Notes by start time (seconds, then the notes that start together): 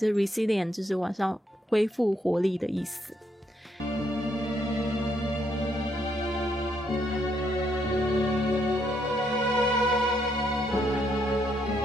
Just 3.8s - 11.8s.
Already playing: D2 D4 C5 D5 F5
3.97 D3 A#3 D5
4.45 E5
4.92 F5
5.42 G5
5.94 F4
6.87 D2 F#4 C#5 F#5
7.37 E5
7.84 A2 D5
8.82 B4 D5
9.32 F#5
10.71 C#2 A4 C#5 G#5
11.67 G#2 G#4 E5